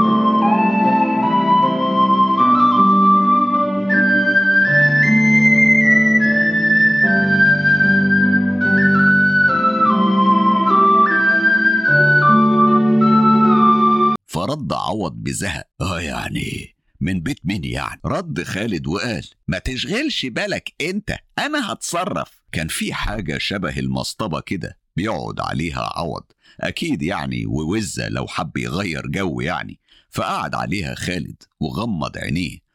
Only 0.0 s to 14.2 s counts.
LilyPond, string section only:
\new Staff \with { instrumentName = "String section" } { \clef bass \time 3/4 \key c \lydian \tempo 4 = 76 << { <c e'>2. | <b, d'>2. | <d, e>2. | <g, b>2. |
<c e'>2. | <d, fis'>2. | } \\ { g2.~ | g2. | a,2. | d2. |
a2. | a,2. | } >> }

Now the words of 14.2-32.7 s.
فرد عوض بزهق. آه يعني من بيت مين يعني؟ رد خالد وقال ما تشغلش بالك أنت أنا هتصرف. كان في حاجة شبه المصطبة كده بيقعد عليها عوض. أكيد يعني ووزة لو حب يغير جو يعني. فقعد عليها خالد وغمض عينيه.